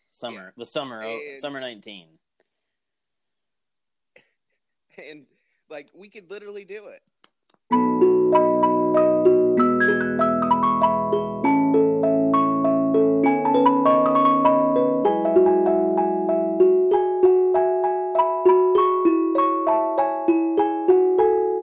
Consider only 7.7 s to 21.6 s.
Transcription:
Already playing: F#3
7.71 B2 B3 D#4 B5
8.01 F#4
8.33 D#5 B5
8.63 B5
8.94 D#5 D#6
9.25 F#4
9.57 E2 G#3 B3 E6
9.80 G#6
9.88 G#4
10.01 F#6
10.19 E5 E6
10.42 D#6
10.51 B5
10.63 C#6
10.81 E5 B5
11.13 G#4
11.43 A2 E3 C#4 A5
11.74 A4
12.03 E5
12.34 C#6
12.65 E5
12.94 A4
13.24 D#3 B3 C#4 G#5
13.45 A5
13.54 B4
13.66 B5
13.85 D#5 C#6
14.06 D#6
14.15 C#6
14.25 C#6
14.45 D#5 B5
14.76 B4
15.04 F#3 G#3 E4 G#4 G#5
15.25 E5
15.36 F#4
15.46 G#5
15.66 E5 F#5
15.97 G#5
16.29 E5
16.60 F#4
16.91 G#4 G#5
17.23 F#4 F#5
17.54 E5 G#5
17.84 G#5
18.15 E5 B5
18.46 F#4 B5
18.75 G#4 C#6
19.05 E4
19.35 C#5 C#6
19.67 E5 A5
19.98 C#5 G#5
20.28 E4
20.57 G#4 G#5
20.88 F#4 F#5
21.18 A4 G#5

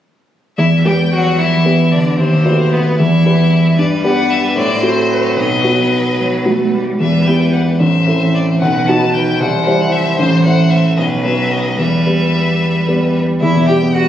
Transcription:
0.58 E2 E3 E4 E5
0.85 G3 B3 G4 B4 G5
1.12 F#3 F#4 F#5
1.38 E3 E4 E5
1.64 B3 G4 B4
1.91 D3 D4 D5
2.17 D#2 C3 C4 C5
2.45 A3 F#4 B4
2.71 B2 B3 B4
2.99 E2 E3 E4 E5
3.26 B3 G4 B4
3.77 G2 G3 B4 D5
4.04 B3 G4 B4 F#5
4.30 E5
4.56 A2 F#3 C5 D5
4.82 C4 F#4 A4 C5
5.11 B4
5.36 B1 B4 D#5
5.64 B3 F#4
6.18 F#3
6.45 A3 B3 F#4
6.73 G3
7.00 E2 G3 B4 E5
7.27 B3 E4 G4 G5
7.53 F#5
7.80 A1 E3 C5 E5
8.07 C4 E4 A4
8.34 D5
8.60 B1 D#3 B4 F#5
8.88 B3 D#4 F#4 A5
9.14 G5
9.40 C2 E3 C5 F#5
9.67 G3 E4 C5
9.92 E5
10.18 A1 E3 C5
10.44 A3 E4 C5 F#5
10.70 E5
10.97 B1 F#3 B4 D#5
11.24 F#3 B3 B4 E5
11.51 D#5
11.78 E2 G3 B4 E5
12.06 G3 B3 B4
12.88 G3 B3 B4
13.41 E2 E4 E5
13.56 B2
13.67 G3 G4 G5
13.82 B3
13.94 G3 F#4 F#5

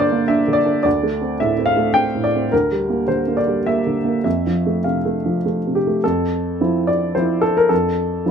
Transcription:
Already playing: G2 D3 A#3 D4 A#4 C5
0.00 D5
0.12 A#3
0.28 D4 E5
0.48 D3
0.53 D5
0.65 D4
0.83 D2 D5
1.03 A3
1.21 C4
1.40 A2 E5
1.58 C4
1.66 F5
1.76 A3
1.94 C4 G5
2.15 A2
2.24 D5
2.36 C4
2.52 D2 A#4
2.72 G3
2.90 A#3
3.08 D3 C5
3.28 A#3
3.37 D5
3.47 G3
3.66 A#3 E5
3.87 D3
4.04 A#3
4.24 F2 E5
4.47 F3
4.66 A3
4.84 C3 F5
5.05 A3
5.26 F3
5.46 A3
5.67 C3
5.75 G4
5.87 A3
6.04 F2 A4
6.61 F3 C4 E4
6.87 D5
7.15 F3 C4 E4 C5
7.41 A4
7.57 A#4
7.69 F2 A4
8.26 F3

